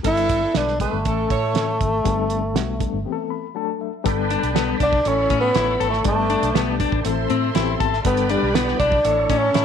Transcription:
0.03 G1 G3 B3 D4 E4 A4, kick, closed hi-hat
0.17 closed hi-hat
0.29 kick, closed hi-hat
0.54 B1 G3 B3 D4 G4 A4 B4, snare, closed hi-hat
0.68 snare
0.79 G3 A3 B3 D4 G4 A4 B4, kick, closed hi-hat
0.93 G1
1.04 A1 E3 A3 C#4 E4 A4, kick, closed hi-hat
1.30 A2 E4 A4 C#5, kick, closed hi-hat
1.54 E3 A3 C4 A4, snare, closed hi-hat
1.61 C#4
1.81 G#1, kick, closed hi-hat
2.04 G1 G3 B3 D4 G#4, kick, closed hi-hat
2.12 A4
2.30 closed hi-hat
2.54 B1 G3 B3 D4 F#4, snare, closed hi-hat
2.79 G3 B3 D4 A4, kick, closed hi-hat
2.93 G1
3.05 E3 B3 C4 G4
3.12 A4
3.30 B5
3.55 F#3 A3 D4 A4 A5
3.81 E5
4.04 G1 G3 B3 D4 G4 A4 B4 D5 G5 A5 B5, kick, closed hi-hat
4.30 D4, closed hi-hat
4.43 B1, closed hi-hat
4.54 G3 B3 D4 A4, snare, closed hi-hat
4.80 B1 D4, kick, closed hi-hat
4.93 kick
5.05 A1 E3 A3 C#4 E4 A4 C#5 E5 B5 C#6, closed hi-hat
5.30 A2 C#4, kick, closed hi-hat
5.40 B3
5.54 A1 E3 A3 C#4 E4 A4, snare, closed hi-hat
5.80 G#1 A4, closed hi-hat
5.90 A3, snare
6.04 G1 G3 A3 B3 D4 A4 B4 D5 G5 A5, kick, closed hi-hat
6.30 D4, closed hi-hat
6.43 B1, closed hi-hat
6.54 B1 G3 B3 D4 G4, snare, closed hi-hat
6.80 D4, kick, closed hi-hat
6.92 A1, kick
7.04 A1 E3 A3 C4 E4 A4 C5 E5 C6, closed hi-hat
7.30 A2 C4, closed hi-hat
7.55 A1 E3 B3 C4 E4 G4, snare, closed hi-hat
7.80 G#1 A4, kick, closed hi-hat
7.93 snare
8.04 G1 G3 A#3 B3 D4 G4 A4 B4 D5 G5 B5, kick, closed hi-hat
8.11 B3
8.17 closed hi-hat
8.29 G3 D4, closed hi-hat
8.43 B1
8.54 G3 B3 D4 E4, snare, closed hi-hat
8.68 snare
8.80 B1 D4, kick, closed hi-hat
8.92 kick
9.04 A1 E3 A3 E4 A4 C#5 E5 A5 C#6, closed hi-hat
9.29 A2 C#4, kick, closed hi-hat
9.38 C#4
9.53 A2 E3 A3 C#4 E4 A4, snare, closed hi-hat

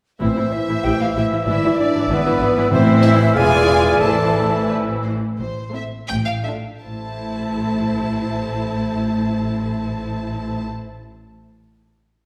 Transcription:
0.20 A1 A2 E3 C4 E4 C5 E5
0.37 A2 E3 E4
0.52 E4 E5
0.69 A2 E3 E4
0.83 A1 A2 E3 E4 G4 G5
1.00 A2 E3 E4 F4 F5
1.13 A1 A2 E4 E5
1.17 E3 E4
1.32 A2 E3 E4
1.45 G#1 G#2 E3 E4 D5 E5
1.63 G#2 E3 E4
1.79 D4 D5
1.95 G#2 E3 E4
2.09 G#1 G#2 E3 B3 E4 B4
2.24 G#2 E3 E4
2.40 G#1 G#2 E3 E4
2.56 G#2 E3 E4
2.70 A1 A2 E3 C4 E4 C5 E5
3.03 E4 E5
3.34 E1 E2 E3 F4 G#4 D5 F5 G#5
4.00 A1 A2 E3 E4 A4 C5 E5 A5
4.68 B4 C5
5.03 C5
5.38 A1 A2 C5
5.73 A3 C4 E4 A4 E5
6.08 A1 A2 G5
6.26 F5
6.43 A3 D4 F4 A4 E5
6.81 A1 A2 A3 E4 C5 A5

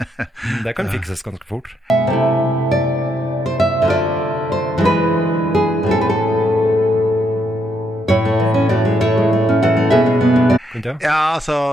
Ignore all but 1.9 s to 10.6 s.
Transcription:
Already playing: B2 G#3 D4 E5
2.07 C3 A3
2.13 E4
2.71 D5
3.46 C5
3.60 E5
3.82 D3 A3
3.88 F4 D5
4.52 C5
4.78 E3 G#3
4.84 D4 B4
5.55 G#4
5.83 A2 A3
5.89 C4 A4
6.01 B4
6.10 A4
8.08 A2 E4 C#5
8.25 A3
8.40 E3
8.54 C#4
8.69 A3 F#4 D5
8.85 G#3
9.01 A3 E4 C#5
9.17 G#3
9.33 A3
9.49 C#4
9.63 E3 A4 F#5
9.77 A3
9.90 B2 G#4 E5
10.06 G#3
10.21 B3
10.36 D4
10.50 G#3 F#4 D5

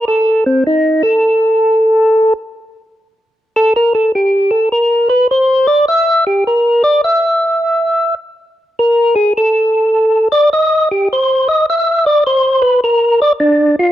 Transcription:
0.08 A4
0.46 C4
0.67 D#4
1.03 A4
3.56 A4
3.76 A#4
3.95 A4
4.15 G4
4.51 A4
4.72 A#4
5.09 B4
5.31 C5
5.67 D5
5.88 E5
6.26 G4
6.47 A#4
6.84 D5
7.04 E5
8.79 A#4
9.16 G#4
9.37 A4
10.32 D5
10.53 D#5
10.91 G4
11.13 C5
11.48 D#5
11.70 E5
12.06 D5
12.27 C5
12.62 B4
12.84 A#4
13.22 D5
13.40 D4
13.79 F4

